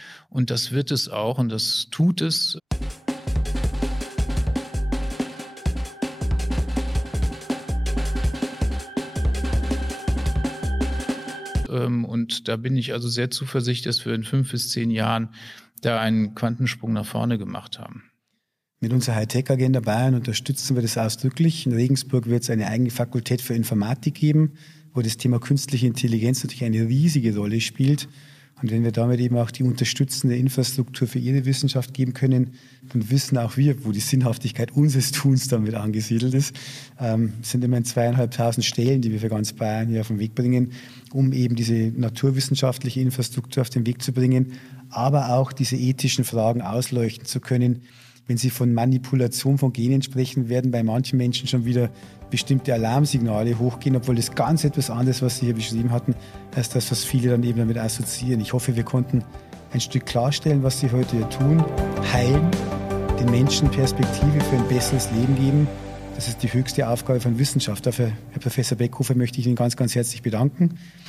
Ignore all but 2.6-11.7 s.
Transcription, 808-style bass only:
2.71 2.88 G1 loud
3.27 3.62 G1 medium
3.64 3.99 G1 loud
4.18 4.35 G1 loud
4.74 5.09 G1 medium
5.66 5.83 A#1 loud
6.21 6.57 A#1 medium
6.58 6.93 A#1 loud
7.14 7.30 A#1 loud
7.69 7.89 A#1 medium
7.87 8.22 G#1 loud
8.61 8.78 C2 loud
9.16 9.51 C2 medium
9.53 9.88 C2 medium
10.08 10.24 C2 loud
10.63 10.98 C2 medium
11.55 11.66 F1 loud

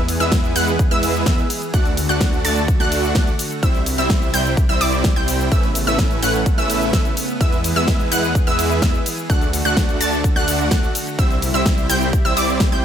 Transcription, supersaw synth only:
0.20 0.53 G#3 medium
0.20 0.53 B3 medium
0.20 0.53 E4 medium
0.20 0.53 B4 medium
0.20 0.53 E5 loud
0.56 0.72 G#3 loud
0.56 0.72 B3 medium
0.56 0.72 E4 loud
0.56 0.72 B4 medium
0.56 0.72 F#5 loud
0.91 1.24 G#3 loud
0.91 1.24 B3 medium
0.91 1.24 E4 medium
0.91 1.24 B4 medium
0.91 1.24 E5 loud
1.26 1.43 B3 medium
1.26 1.43 E4 medium
1.26 1.43 B4 medium
1.26 1.43 E5 medium
1.74 1.90 A3 medium
1.74 1.90 D4 medium
1.74 1.90 F#4 medium
1.74 1.90 D5 medium
1.74 1.90 F#5 loud
2.09 2.42 A3 medium
2.09 2.42 D4 medium
2.09 2.42 F#4 medium
2.09 2.42 D5 medium
2.09 2.42 F#5 loud
2.45 2.61 A3 loud
2.45 2.61 D4 medium
2.45 2.61 F#4 medium
2.45 2.61 D5 medium
2.45 2.61 A5 loud
2.80 3.13 A3 loud
2.80 3.13 D4 medium
2.80 3.13 F#4 medium
2.80 3.13 D5 loud
2.80 3.13 F#5 loud
3.16 3.32 A3 medium
3.16 3.32 D4 medium
3.16 3.32 F#4 medium
3.16 3.32 D5 medium
3.16 3.32 F#5 medium
3.63 3.79 G3 medium
3.63 3.79 C4 medium
3.63 3.79 E4 medium
3.63 3.79 C5 medium
3.63 3.79 E5 loud
3.98 4.31 G3 medium
3.98 4.31 C4 medium
3.98 4.31 E4 medium
3.98 4.31 C5 medium
3.98 4.31 E5 loud
4.34 4.50 G3 loud
4.34 4.50 C4 medium
4.34 4.50 E4 medium
4.34 4.50 C5 medium
4.34 4.50 G5 loud
4.69 4.79 G3 loud
4.69 4.79 C4 medium
4.69 4.79 E4 medium
4.69 4.79 C5 medium
4.69 4.79 E5 loud
4.81 5.07 G3 medium
4.81 5.07 C4 medium
4.81 5.07 E4 medium
4.81 5.07 C5 medium
4.81 5.07 D5 loud
5.16 5.49 G3 medium
5.16 5.49 C4 medium
5.16 5.49 E4 medium
5.16 5.49 C5 medium
5.16 5.49 G5 loud
5.52 5.68 A3 medium
5.52 5.68 C#4 medium
5.52 5.68 E4 medium
5.52 5.68 B4 medium
5.52 5.68 E5 loud
5.87 6.20 A3 medium
5.87 6.20 C#4 medium
5.87 6.20 E4 medium
5.87 6.20 B4 medium
5.87 6.20 E5 loud
6.23 6.39 A3 loud
6.23 6.39 C#4 medium
6.23 6.39 E4 medium
6.23 6.39 B4 medium
6.23 6.39 F#5 loud
6.58 6.91 A3 loud
6.58 6.91 C#4 medium
6.58 6.91 E4 medium
6.58 6.91 B4 medium
6.58 6.91 E5 loud
6.93 7.10 A3 medium
6.93 7.10 C#4 medium
6.93 7.10 E4 medium
6.93 7.10 B4 medium
6.93 7.10 E5 medium
7.41 7.57 G#3 medium
7.41 7.57 B3 medium
7.41 7.57 E4 medium
7.41 7.57 B4 medium
7.41 7.57 E5 loud
7.76 8.09 G#3 medium
7.76 8.09 B3 medium
7.76 8.09 E4 medium
7.76 8.09 B4 medium
7.76 8.09 E5 loud
8.12 8.28 G#3 loud
8.12 8.28 B3 medium
8.12 8.28 E4 medium
8.12 8.28 B4 medium
8.12 8.28 F#5 loud
8.47 8.80 G#3 loud
8.47 8.80 B3 medium
8.47 8.80 E4 loud
8.47 8.80 B4 medium
8.47 8.80 E5 loud
8.82 8.99 G#3 medium
8.82 8.99 B3 medium
8.82 8.99 E4 medium
8.82 8.99 B4 medium
8.82 8.99 E5 medium
9.30 9.46 A3 medium
9.30 9.46 D4 medium
9.30 9.46 F#4 medium
9.30 9.46 D5 medium
9.30 9.46 F#5 loud
9.65 9.98 A3 medium
9.65 9.98 D4 medium
9.65 9.98 F#4 medium
9.65 9.98 D5 medium
9.65 9.98 F#5 loud
10.01 10.17 A3 loud
10.01 10.17 D4 medium
10.01 10.17 F#4 loud
10.01 10.17 D5 loud
10.01 10.17 A5 loud
10.36 10.69 A3 loud
10.36 10.69 D4 medium
10.36 10.69 F#4 medium
10.36 10.69 D5 medium
10.36 10.69 F#5 loud
10.71 10.88 D4 medium
10.71 10.88 F#4 medium
10.71 10.88 F#5 medium
11.19 11.35 G3 medium
11.19 11.35 C4 medium
11.19 11.35 E4 medium
11.19 11.35 C5 medium
11.19 11.35 E5 loud
11.54 11.87 G3 medium
11.54 11.87 C4 medium
11.54 11.87 E4 medium
11.54 11.87 C5 medium
11.54 11.87 E5 loud
11.90 12.06 G3 loud
11.90 12.06 C4 medium
11.90 12.06 E4 medium
11.90 12.06 C5 medium
11.90 12.06 G5 loud
12.25 12.34 G3 loud
12.25 12.34 C4 medium
12.25 12.34 E4 medium
12.25 12.34 C5 medium
12.25 12.34 E5 loud
12.37 12.63 G3 loud
12.37 12.63 C4 medium
12.37 12.63 E4 medium
12.37 12.63 C5 medium
12.37 12.63 D5 loud
12.72 12.84 G3 medium
12.72 12.84 C4 medium
12.72 12.84 E4 medium
12.72 12.84 C5 medium
12.72 12.84 G5 loud

